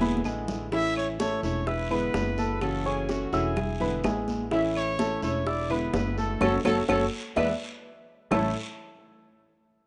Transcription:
Already playing: upright bass E1, trumpet G#4
0.01 nylon-string guitar D3 G#3 B3 E4, grand piano B3 B4 B5, high conga
0.17 high conga
0.24 upright bass A1, nylon-string guitar D3 G#3 B3 E4, grand piano G#3 G#4 G#5, short guiro, claves
0.48 low conga, short guiro
0.72 nylon-string guitar E3 A3 C#4 E4, grand piano E3 E4 E5, trumpet E5, high bongo, high conga, long guiro
0.96 trumpet C#5, high conga, claves
1.20 nylon-string guitar E3 A3 C#4 E4, grand piano A3 A4 A5, trumpet C#5, high bongo, high conga, short guiro
1.43 upright bass E1, nylon-string guitar A3 C#4 E4, trumpet C#5, short guiro
1.67 grand piano E4 E5 E6, trumpet B4, muted nylon-string guitar stroke, high bongo, high conga, long guiro
1.91 nylon-string guitar D3 G#3 B3 E4, grand piano B3 B4 B5, trumpet B4, high conga, claves
2.14 upright bass F#1, nylon-string guitar D3 G#3 B3 E4, high bongo, low bongo, high conga, short guiro
2.38 grand piano A4 A5, high conga, short guiro
2.61 nylon-string guitar C#3 E3 A3 C#4 F#4, trumpet A4, high bongo, high conga, long guiro, claves
2.85 grand piano C#4 C#5 C#6, trumpet G#4, high bongo, high conga
3.09 nylon-string guitar E3 A3 C#4 F#4, trumpet F#4, high bongo, high conga, short guiro
3.33 upright bass E1, nylon-string guitar E3 A3 C#4 F#4, grand piano E4 E5 E6, trumpet G#4, high bongo, short guiro
3.56 muted nylon-string guitar stroke, high bongo, high conga, low conga, long guiro, claves
3.80 nylon-string guitar D3 G#3 B3 E4, grand piano B3 B4 B5, high bongo, high conga, low conga
4.04 upright bass A1, nylon-string guitar D3 G#3 B3 E4, grand piano G#3 G#4 G#5, high bongo, low bongo, high conga, short guiro, claves
4.28 high conga, short guiro
4.51 grand piano E3 E4 E5, nylon-string guitar E3 A3 C#4 E4, trumpet E5, high bongo, high conga, long guiro
4.75 trumpet C#5, high conga, claves
4.99 nylon-string guitar E3 A3 C#4 E4, grand piano A3 A4 A5, high bongo, high conga, short guiro
5.22 upright bass E1, nylon-string guitar A3 C#4 E4, trumpet C#5, short guiro
5.46 grand piano E4 E5 E6, trumpet D5, muted nylon-string guitar stroke, high bongo, high conga, long guiro
5.70 nylon-string guitar D3 G#3 B3 E4, grand piano B3 B4 B5, trumpet B4, high conga, claves
5.93 upright bass F#1, nylon-string guitar D3 G#3 B3 E4, trumpet B4, high bongo, low bongo, high conga, short guiro
6.18 grand piano A3 A4 A5, trumpet A4, short guiro
6.41 upright bass F#1, nylon-string guitar F#3 A3 C#4, grand piano F#4 A4 C#5, trumpet A4, low bongo, high conga, long guiro, claves
6.65 upright bass F#1, nylon-string guitar F#3 A3 C#4, grand piano F#4 A4 C#5, trumpet A4, low bongo, high conga, long guiro, claves
6.88 upright bass F#1, nylon-string guitar F#3 A3 C#4, grand piano F#4 A4 C#5, trumpet A4, low bongo, high conga, long guiro, claves
7.36 upright bass E2, nylon-string guitar E3 G#3 B3, grand piano B4 D5 E5, trumpet B4, low bongo, high conga, long guiro, claves
8.31 upright bass A1, nylon-string guitar A2 E3 A3 C#4 E4, grand piano A3 E4 A4 C#5 E5 A5, trumpet A4, low bongo, low conga, long guiro, claves

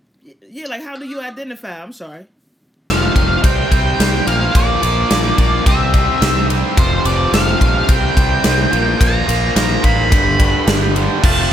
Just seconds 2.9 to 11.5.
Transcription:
Already playing: fingered electric bass F1, distorted electric guitar F2 C3, lead electric guitar F5
2.90 distorted electric guitar F3
3.15 fingered electric bass F1, distorted electric guitar F2 C3 F3, kick, ride
3.42 fingered electric bass C2, distorted electric guitar C3 G3 C4, lead electric guitar G5, kick, ride
3.70 fingered electric bass C2, distorted electric guitar C3 G3 C4, lead electric guitar G5, kick, ride
3.98 fingered electric bass C2, distorted electric guitar C3 G3 C4, snare, ride
4.26 fingered electric bass A#1, distorted electric guitar A#2 F3 A#3, lead electric guitar F5, ride
4.54 fingered electric bass A#1, distorted electric guitar A#2 F3 A#3, lead electric guitar D5, kick, ride
4.81 fingered electric bass A#1, distorted electric guitar A#2 F3 A#3, ride
5.09 fingered electric bass A#1, distorted electric guitar A#2 F3 A#3, snare, ride
5.37 fingered electric bass A#1, distorted electric guitar A#2 F3 A#3, kick, ride
5.65 fingered electric bass C2, distorted electric guitar C3 G3 C4, lead electric guitar E5, kick, ride
5.93 distorted electric guitar C3 G3 C4, kick, ride
6.21 fingered electric bass C2, distorted electric guitar C3 G3 C4, snare, ride
6.49 distorted electric guitar C3 G3 C4, ride
6.77 fingered electric bass F1, distorted electric guitar F2 C3 F3, lead electric guitar C5, kick, ride
7.04 fingered electric bass F1, distorted electric guitar F2 C3 F3, lead electric guitar D5, ride
7.32 fingered electric bass F1, distorted electric guitar F2 C3 F3, lead electric guitar F5, snare, ride
7.60 fingered electric bass A#1, distorted electric guitar F2 C3 F3, kick, ride
7.87 fingered electric bass C2, distorted electric guitar C3 G3 C4, lead electric guitar G5, kick, ride
8.16 fingered electric bass C2, distorted electric guitar C3 G3 C4, kick, ride
8.43 fingered electric bass C2, distorted electric guitar C3 G3 C4, snare, ride
8.72 fingered electric bass A#1, distorted electric guitar A#2 F3 A#3, ride
8.99 fingered electric bass A#1, distorted electric guitar A#2 F3 A#3, lead electric guitar A#5, kick, ride
9.26 fingered electric bass A#1, distorted electric guitar A#2 F3 A#3, ride
9.55 fingered electric bass A#1, distorted electric guitar A#2 F3 A#3, lead electric guitar A#5, snare, ride
9.82 fingered electric bass A1, distorted electric guitar A#2 F3 A#3, lead electric guitar B5, kick, ride
10.10 fingered electric bass G1, distorted electric guitar G2 D3 G3, kick, ride
10.39 distorted electric guitar G2 D3 G3, kick, ride
10.67 fingered electric bass G1, distorted electric guitar G2 D3 G3, snare, ride
10.95 distorted electric guitar G2 D3 G3, ride
11.22 fingered electric bass F1, distorted electric guitar F2 C3 F3 A3 C4 F4, lead electric guitar A5, kick, crash
11.50 distorted electric guitar F3

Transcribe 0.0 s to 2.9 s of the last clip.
Yeah, like how do you identify? I'm sorry.